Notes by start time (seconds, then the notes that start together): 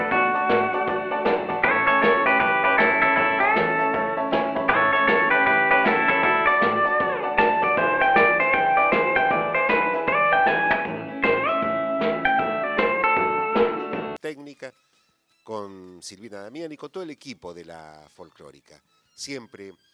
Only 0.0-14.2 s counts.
Already playing: D4 F#4
0.00 A3 A4
0.10 B2 D3 A3 D4 F#4 D5 F#5 A5, kick, closed hi-hat
0.34 A3 D4 F#4 D5 F#5 A5, muted upright bass stroke, closed hi-hat
0.49 A2 D3 A3 D4 F#4 D5 F#5 A5, snare, closed hi-hat
0.73 A3 D4 F#4 D5 F#5 A5, muted upright bass stroke, closed hi-hat
0.87 F#2 D3 A3 D4 F#4 D5 F#5 A5, kick, closed hi-hat
1.11 F#2 A3 D4 F#4 D5 F#5 A5
1.25 F#2 D3 A3 D4 F#4 D5 F#5 A5, snare, closed hi-hat
1.48 A3 D4 F#4 D5 F#5 A5, muted upright bass stroke, kick, closed hi-hat
1.63 A1 A2 E3 A3 C#4 E4 A4 C#5 E5 A5, kick, closed hi-hat
1.87 A3 C#4 E4 A4 C#5 E5 G#5, muted upright bass stroke, closed hi-hat
2.01 E2 A2 E3 A3 C#4 E4 A4 C#5 E5 A5, snare, closed hi-hat
2.25 A3 C#4 E4 G4 B4 C#5 E5 A5, muted upright bass stroke, closed hi-hat
2.39 F#2 E3 E4 G4 B4 C#5 E5 A5, kick, closed hi-hat
2.63 A2 A3 C#4 E4 G4 B4 C#5 E5 A5
2.77 F#2 A2 E3 A3 C#4 E4 A4 C#5 E5 A5, snare, closed hi-hat
3.02 A3 C#4 E4 A4 C#5 E5 A5, kick, closed hi-hat
3.16 F#2 A2 E3 A3 C#4 E4 A4 C#5 E5 A5, kick, closed hi-hat
3.40 A3 C#4 E4 A4 C#5 E5 A5, muted upright bass stroke, closed hi-hat
3.54 E2 A2 E3 A3 C#4 E4 C#5 E5 A5, snare, closed hi-hat
3.78 A3 C#4 E4 C#5 E5 A5, muted upright bass stroke, closed hi-hat
3.93 C#2 E3 A3 C#4 E4 C#5 E5 A5, kick, closed hi-hat
4.17 C#2 A3 C#4 E4 C#5 E5 A5
4.30 D2 A2 E3 A3 C#4 E4 C#5 E5 G#5, snare, closed hi-hat
4.55 A3 C#4 E4 C#5 E5 A5 B5, kick, closed hi-hat
4.69 A1 A2 E3 A3 C#4 E4 A4 C#5 E5 A5, kick, closed hi-hat
4.93 C#4 E4 A4 C#5 E5 A5, muted upright bass stroke, closed hi-hat
4.97 A3
5.07 E2 A2 E3 A3 C#4 E4 A4 C#5 E5 A5, snare, closed hi-hat
5.30 E4 G4 B4 C#5 E5 A5, muted upright bass stroke, closed hi-hat
5.34 A3 C#4
5.45 F#2 E3 A3 C#4 E4 G4 B4 C#5 E5 A5, kick, closed hi-hat
5.70 A2 A3 C#4 G4 B4 C#5 E5 A5
5.84 C#2 A2 E3 A3 C#4 E4 A4 C#5 E5 F#5, snare, closed hi-hat
6.08 A3 C#4 E4 A4 C#5 E5 A5, kick, closed hi-hat
6.22 D2 D3 A3 D4 E4 F#4 A4 D5 F#5 A5, kick, closed hi-hat
6.47 A3 D4 F#4 D5 F#5 A5, muted upright bass stroke, closed hi-hat
6.60 A2 D3 A3 D4 F#4 D5 F#5 A5, snare, closed hi-hat
6.84 A3 D4 F#4 D5 F#5 A5, muted upright bass stroke, closed hi-hat
6.99 F#2 D3 A3 D4 F#4 D5 F#5 A5, kick, closed hi-hat
7.23 F#2 A3 D4 F#4 D5 F#5 A5
7.37 F#2 D3 A3 D4 F#4 D5 F#5 A5, snare, closed hi-hat
7.62 A3 D4 F#4 D5 F#5 A5, kick, closed hi-hat
7.76 E1 E2 B2 E3 G#3 D4 E4 B4 C5 E5 G#5, kick, closed hi-hat
8.00 E3 G#3 D4 E4 B4 E5 G5 G#5, muted upright bass stroke, closed hi-hat
8.15 B1 E2 B2 E3 G#3 D4 E4 B4 D5 E5 G#5, snare, closed hi-hat
8.39 E3 G#3 D4 E4 B4 C5 E5 G#5, muted upright bass stroke, closed hi-hat
8.53 C#2 E3 G#3 D4 E4 B4 E5 G5 G#5, kick, closed hi-hat
8.77 E2 E3 G#3 D4 E4 B4 D5 E5 G#5
8.91 C#2 E2 B2 E3 G#3 D4 E4 B4 C5 E5 G#5, snare, closed hi-hat
9.15 E3 G#3 D4 E4 B4 E5 G5 G#5, muted upright bass stroke, kick, closed hi-hat
9.30 D2 E2 B2 E3 G#3 D4 E4 B4 D5 E5 G#5, kick, closed hi-hat
9.54 E3 G#3 D4 E4 B4 C5 E5 G#5, muted upright bass stroke, closed hi-hat
9.69 B1 E2 B2 E3 G#3 D4 E4 B4 E5 G#5, snare, closed hi-hat
9.93 E3 G#3 D4 E4 B4 E5 G#5, muted upright bass stroke, closed hi-hat
10.07 G#1 E3 G#3 D4 B4 D5 E5 G#5, kick, closed hi-hat
10.12 E4
10.31 G#1 G#3 D4 E4 B4 E5 G5 G#5
10.36 E3
10.46 B1 E2 B2 E3 G#3 D4 E4 B4 E5 G#5, snare
10.70 E3 G#3 D4 E4 B4 E5 G#5, muted upright bass stroke, floor tom
10.84 A1 A2 E3 A3 C#4 E4, kick, closed hi-hat
11.08 A3 C#4 E4, muted upright bass stroke
11.22 A1 E3 A3 C#4 E4 C5, snare, closed hi-hat
11.47 A3 C#4 E4 E5, closed hi-hat
11.61 A1 A2 E3 A3 C#4 E4, kick, closed hi-hat
11.85 A1 A3 C#4 E4
11.99 C#2 E3 A3 C#4 E4, snare, closed hi-hat
12.23 A3 C#4 E4 G5, muted upright bass stroke, closed hi-hat
12.38 D2 D3 A3 D4 F#4 E5, kick, closed hi-hat
12.61 A3 D4 F#4 D5
12.76 F#2 D3 A3 D4 F#4 C5, snare, closed hi-hat
13.00 A3 D4 F#4 A4, muted upright bass stroke, closed hi-hat
13.14 F#2 D3 A3 D4 F#4, kick, closed hi-hat
13.37 D4 F#4, muted upright bass stroke
13.41 A3
13.52 B1 D3 A3 D4 F#4, snare, closed hi-hat
13.77 A3 D4 F#4, muted upright bass stroke, closed hi-hat
13.91 D2 D3 A3 D4 F#4, kick, closed hi-hat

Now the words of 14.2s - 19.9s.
técnica, con Silvina Damián y con todo el equipo de la folclórica. Siempre